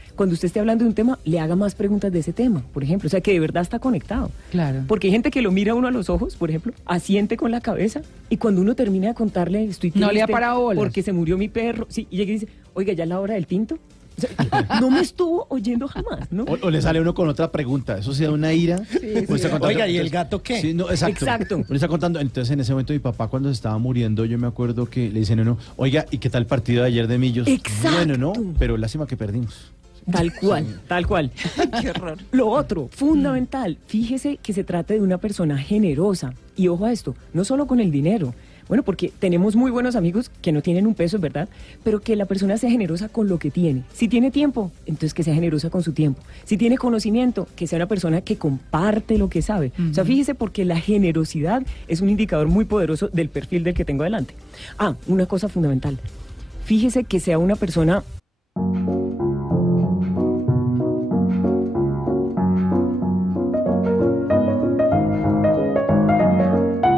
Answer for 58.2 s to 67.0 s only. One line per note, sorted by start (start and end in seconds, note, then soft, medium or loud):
58.56 58.83 F#2 soft
58.56 58.75 A#3 soft
58.87 59.05 A#3 soft
58.87 59.05 C#4 soft
58.87 59.05 F#4 soft
59.19 59.46 C#2 medium
59.51 59.76 F1 soft
59.51 59.76 F2 medium
59.83 60.10 F#2 medium
60.16 60.33 B3 soft
60.16 60.34 D#4 soft
60.16 60.34 F#4 soft
60.48 60.75 B2 medium
60.80 60.97 B3 soft
60.80 60.97 D#4 soft
60.80 60.97 F#4 soft
61.11 61.38 F#2 medium
61.11 61.30 A#3 soft
61.44 61.61 A#3 soft
61.44 61.61 C#4 soft
61.44 61.61 F#4 soft
61.75 62.02 C#2 medium
62.06 62.24 A#3 soft
62.06 62.24 C#4 soft
62.06 62.24 F#4 soft
62.37 62.65 F#2 medium
62.71 62.89 B3 soft
62.71 62.89 C#4 soft
62.71 62.89 F4 soft
63.02 63.29 F#2 medium
63.35 63.52 B3 soft
63.35 63.53 C#4 soft
63.35 63.53 F4 soft
63.54 63.66 D#5 medium
63.66 63.91 F#2 soft
63.66 63.93 A#3 medium
63.66 63.85 C#5 medium
63.86 64.30 A#4 medium
63.99 64.24 A#2 medium
63.99 64.25 C#4 medium
64.30 64.55 G#2 medium
64.30 64.56 B3 medium
64.30 64.49 D#5 medium
64.48 64.80 C#5 medium
64.61 64.87 A#2 medium
64.61 64.88 C#4 medium
64.79 64.92 D#5 medium
64.92 65.18 G#1 medium
64.92 65.18 G#2 soft
64.92 65.43 F5 medium
65.24 65.50 G#1 medium
65.24 65.50 G#2 medium
65.44 65.76 D#5 medium
65.57 65.74 G#3 soft
65.57 65.74 C#4 soft
65.57 65.75 B4 soft
65.76 65.87 C#5 medium
65.89 66.14 G#1 medium
65.89 66.14 G#2 medium
65.89 66.08 C#5 medium
66.09 66.21 F5 medium
66.19 66.47 F#2 medium
66.19 66.39 A#3 soft
66.19 66.39 D#5 medium
66.40 66.84 C#5 medium
66.52 66.70 A#3 soft
66.52 66.70 C#4 soft
66.52 66.71 A#4 soft
66.83 66.97 C#2 medium
66.83 66.97 F#5 medium